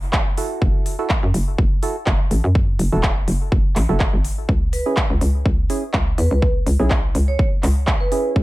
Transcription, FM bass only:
Already playing: F#1
0.62 F#1
1.23 F#2
1.34 F#1
1.58 F#1
2.07 F#1
2.31 A1
2.44 F#2
2.79 F#1
2.93 E1
3.28 F#1
3.52 F#1
3.76 A1
3.89 F#1
4.13 G#1
4.49 C#2
5.10 C#2
5.21 C#2
5.46 C#2
5.94 C#2
6.18 E2
6.31 C#2
6.67 C#2
6.80 B1
7.15 C#2
7.63 C#2
8.36 C#2

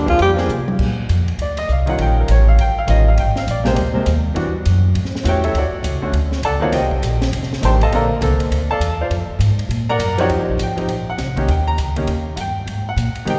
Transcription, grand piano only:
0.06 F3 A#3 C4 D4 G#4
0.36 F3 A#3 C4 D4 G#4
1.42 D5
1.58 D#5
1.72 F5
1.86 D#3 G3 C#4 F4 F#5
2.02 G5
2.20 A#4
2.31 C#5
2.49 F5
2.61 G5
2.79 F5
2.87 D#3 G3 C#4 F4 D#5
3.08 F5
3.19 G5
3.38 F5
3.51 D5
3.64 C3 G#3 A#3 G4 C5
3.94 C3 G#3 A#3 C4
4.34 E3 G3 D4 F#4
5.23 E3 A3 C#4 F#4
5.28 G4 C#5 E5 G5
5.44 E4 A4 C#5 E5
5.58 F#4 C#5 D5 F#5
6.02 D3 A3 C#4 F#4
6.45 A4 D5 F#5 A5
6.60 D#3 A#3 C4 F4 F#4 C#5 D5 F#5
6.73 G4 C5 D#5 G5
7.61 D#3 A3 D4 G4 C5 G5 A5 C6
7.83 A4 D#5 F5 A5
7.92 D3 A#3 C4 A4 A#4 D5 F5 A#5
8.21 D3 A#3 C4 A4
8.71 A4 D5 F5 A5
9.01 F4 C5 D5 F5
9.89 A#4 D5 F#5 A#5
10.18 F3 C4 D#4 F#4 G4 C#5 D5 F#5
10.63 G5
10.77 F3 C4 D#4 G4
11.10 F#5
11.36 D#3 A#3 C#4 G4
11.51 G5
11.68 A#5
11.96 D#3 A#3 C#4 G4
12.36 F#5
12.40 G5
12.89 F#5
13.25 D#3 G#3 C4 G4
13.30 G5

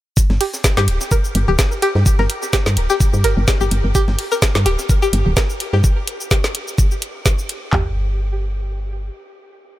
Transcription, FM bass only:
0.30 G1
0.77 G2
0.88 D1
1.35 G1
1.48 D1
1.95 G2
2.19 G1
2.66 G2
2.77 D1
3.13 G2
3.24 G1
3.37 G1
3.61 G1
3.71 G1
3.84 G1
4.08 G1
4.55 G2
4.66 D1
5.13 G1
5.26 D1
5.73 G2
7.73 G1

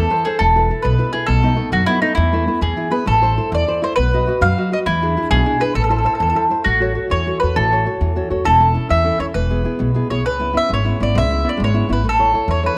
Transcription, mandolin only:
Already playing: A4
0.25 G#4
0.39 A4
0.82 B4
1.13 G#4
1.27 A4
1.73 F#4
1.86 E4
2.02 D#4
2.15 E4
2.62 G#4
2.92 B4
3.08 A4
3.55 D5
3.84 C5
3.96 B4
4.42 F5
4.73 D#5
4.86 E4
5.31 G#4
5.61 B4
5.75 A4
5.84 A4
5.91 A4
5.98 A4
6.06 A4
6.15 A4
6.22 A4
6.30 A4
6.36 A4
6.64 F#4
7.11 C#5
7.40 B4
7.56 A4
8.45 A4
8.90 E5
9.20 C#5
9.34 B4
10.10 C#5
10.26 B4
10.57 E5
10.74 C#5
11.03 D5
11.18 E5
11.49 D5
11.64 C#5
11.93 B4
12.09 A4
12.51 C#5
12.66 B4

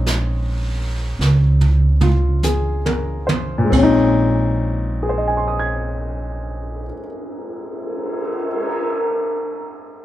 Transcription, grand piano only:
Already playing: G#3 C4 C#4 D#4
2.03 F4
2.44 G#4
2.86 A#4
3.27 C5
3.58 A#2
3.64 G#3
3.70 C4
3.77 C#4
3.83 D#4
5.03 G#4
5.09 C5
5.18 D#5
5.28 G#5
5.37 C6
5.48 D#6
5.59 G#6

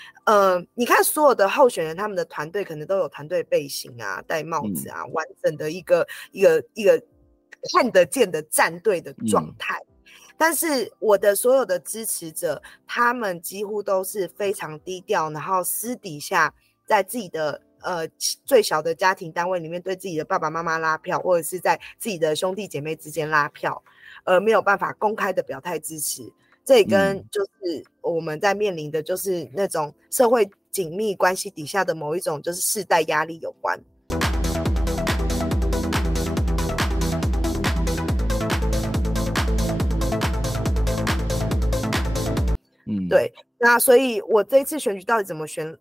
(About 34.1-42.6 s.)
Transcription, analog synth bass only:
34.12 E2
34.33 E2
34.44 E2
34.55 E2
34.76 E2
34.87 E2
34.98 E1
35.19 E2
35.30 E2
35.40 E2
35.62 E2
35.73 E2
35.83 E2
36.05 E2
36.15 E2
36.26 E2
36.48 E2
36.58 E2
36.69 E1
36.90 E2
37.01 E2
37.12 E2
37.33 E2
37.44 E2
37.55 E1
37.76 E2
37.87 E2
37.98 E2
38.19 A1
38.30 A1
38.40 A2
38.62 A1
38.73 A1
38.83 A1
39.05 A1
39.15 A1
39.26 A1
39.48 A1
39.58 A1
39.69 A1
39.90 A1
40.01 A1
40.12 A2
40.33 A1
40.44 A1
40.55 A1
40.76 A1
40.87 A1
40.98 A1
41.19 A1
41.30 A1
41.40 A1
41.62 A1
41.73 A1
41.83 A2
42.05 A1
42.15 A1
42.26 A1
42.48 A1

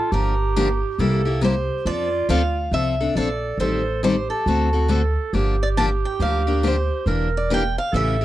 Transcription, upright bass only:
0.12 G1
0.98 C2
1.85 F2
2.29 D2
2.71 C2
3.16 A#1
3.58 A1
4.46 D2
5.33 G1
6.19 D2
7.06 E1
7.93 A1

